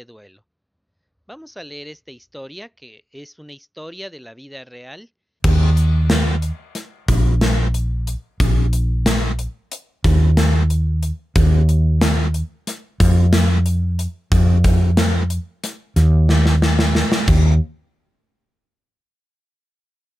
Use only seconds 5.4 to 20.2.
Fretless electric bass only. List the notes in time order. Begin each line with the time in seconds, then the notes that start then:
5.44 D#2
7.08 A#1
8.40 A#1
10.05 D#2
11.36 D#2
13.00 F2
14.32 F2
15.96 D#2
17.28 D#2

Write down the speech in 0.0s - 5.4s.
duelo. Vamos a leer esta historia que es una historia de la vida real